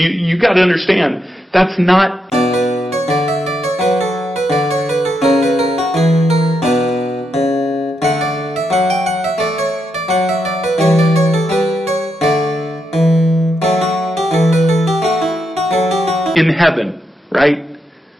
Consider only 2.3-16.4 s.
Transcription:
<<
  \new Staff \with { instrumentName = "Harpsichord" } { \time 4/4 \key b \minor \tempo 4 = 85 d''16 b'8 cis''16 d''16 e''16 d''16 cis''16 b'16 a'8 b'16 d''16 cis''16 b'16 a'16 | ais'16 b'16 ais'16 fis'16 gis'8 ais'8 b'2 | fis''16 d''8 e''16 fis''16 g''16 fis''16 e''16 d''16 cis''8 d''16 fis''16 e''16 d''16 b'16 | cis''16 d''16 cis''16 a'16 b'8 cis''8 d''2 |
a'16 fis'8 g'16 a'16 b'16 a'16 g'16 fis'16 e'8 fis'16 a'16 g'16 fis'16 e'16 | }
  \new Staff \with { instrumentName = "Harpsichord" } { \clef bass \time 4/4 \key b \minor << { d'1 | cis'2 d'2 | a1 | g2 a2 |
a1 | } \\ { b,4 d4 fis4 d4 | cis4 e4 b,4 cis4 | d4 fis4 a4 fis4 | e4 g4 d4 e4 |
fis4 e4 a4 fis4 | } >> }
>>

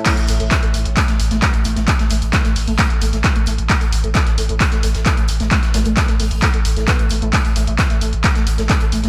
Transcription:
<<
  \new Staff \with { instrumentName = "Analog synth lead" } { \time 4/4 \key c \major \tempo 4 = 132 a16 r16 a16 a16 r16 a16 a16 r16 a16 a16 r16 a16 a16 r16 a16 a16 | r16 a16 a16 r16 a16 a16 r16 a16 a16 r16 a16 a16 r16 a16 a16 r16 | a16 a16 r16 a16 a16 r16 a16 a16 r16 a16 a16 r16 a16 a16 r16 a16 | a16 r16 a16 a16 r16 a16 a16 r16 a16 a16 r16 a16 b16 a16 a16 a16 |
a16 r16 a16 a16 r16 a16 a16 r16 a16 a16 r16 a16 a16 r16 a16 a16 | }
  \new Staff \with { instrumentName = "Sub bass" } { \clef bass \time 4/4 \key c \major r16 a,,16 a,,16 a,,16 r16 a,,16 a,,16 a,,16 r16 a,,16 a,,16 a,,16 r16 a,,16 a,,16 a,,16 | r16 a,,16 a,,16 a,,16 r16 a,,16 a,,16 a,,16 r16 a,,16 a,,16 a,,16 r16 a,,16 a,,16 a,,16 | r16 a,,16 a,,16 a,,16 r16 a,,16 a,,16 a,,16 r16 a,,16 a,,16 a,,16 r16 a,,16 a,,16 a,,16 | r16 a,,16 a,,16 a,,16 r16 a,,16 a,,16 a,,16 r16 a,,16 a,,16 a,,16 r16 a,,16 a,,16 a,,16 |
r16 a,,16 a,,16 a,,16 r16 a,,16 a,,16 a,,16 r16 a,,16 a,,16 a,,16 r16 a,,16 a,,16 a,,16 | }
  \new DrumStaff \with { instrumentName = "Drums" } \drummode { \time 4/4 <hc cymc hh bd>16 hh16 <hh hho>16 hh16 <hc hh bd sn>16 <hh sn>16 <hh hho>16 hh16 <hc hh bd>16 <hh sn>16 <hh hho>16 <hh sn>16 <hc hh bd sn>16 hh16 <hh hho>16 <hh sn>16 | <hc hh bd>16 <hh sn>16 <hh hho>16 hh16 <hc hh bd sn>16 <hh sn>16 hho16 hh16 <hc hh bd>16 hh16 <hh hho>16 <hh sn>16 <hc hh bd sn>16 hh16 <hh hho>16 hh16 | <hc hh bd>16 hh16 <hh hho>16 hh16 <hc hh bd sn>16 <hh sn>16 <hh hho>16 hh16 <hc hh bd>16 <hh sn>16 <hh hho>16 <hh sn>16 <hc hh bd sn>16 hh16 <hh hho>16 <hh sn>16 | <hc hh bd>16 <hh sn>16 <hh hho sn>16 hh16 <hc hh bd sn>16 <hh sn>16 hho16 hh16 <hc hh bd>16 hh16 <hh hho>16 <hh sn>16 <hc hh bd sn>16 hh16 <hh hho>16 hh16 |
<hc hh bd>16 hh16 <hh hho>16 hh16 <hc hh bd sn>16 <hh sn>16 <hh hho>16 hh16 <hc hh bd>16 <hh sn>16 <hh hho>16 <hh sn>16 <hc hh bd sn>16 hh16 <hh hho>16 <hh sn>16 | }
>>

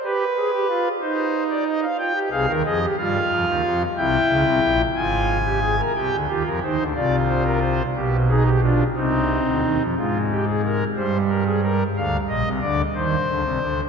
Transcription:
<<
  \new Staff \with { instrumentName = "Pipe organ" } { \time 6/8 \key f \minor \tempo 4. = 60 << { b'4. c''8. d''16 ees''16 f''16 | g''8 f''8 ees''8 f''4. | g''4. aes''4. | g''8 g'16 bes'16 c''8 d''8 c''16 bes'16 c''8 |
g'8 aes'16 g'16 f'8 ees'4. | f'8 g'16 aes'16 bes'8 c''8 bes'16 aes'16 bes'8 | f''8 ees''8 d''8 c''4. | } \\ { g'8 aes'16 g'16 f'8 ees'4. | f'16 g'16 aes'16 bes'16 aes'16 g'16 f'4. | e'4. f'8. g'16 aes'16 bes'16 | g'8 f'8 ees'8 f'4. |
r8 ees'8 d'8 c'4. | r2. | r2. | } >> }
  \new Staff \with { instrumentName = "Pipe organ" } { \clef bass \time 6/8 \key f \minor r2. | r8 <c, c>16 <ees, ees>16 <f, f>8 <g, g>8 <f, f>16 <ees, ees>16 <f, f>8 | <c, c>8 <des, des>16 <c, c>16 <bes,, bes,>8 <aes,, aes,>4. | <c, c>16 <d, d>16 <ees, ees>16 <f, f>16 <ees, ees>16 <d, d>16 <c, c>4. |
<b,, b,>4. <c, c>8. <d, d>16 <ees, ees>16 <f, f>16 | <aes, aes>4. <g, g>4. | <d, d>8 <bes,, bes,>16 <c, c>16 <d, d>8 <ees, ees>8 <d, d>16 <c, c>16 <d, d>8 | }
>>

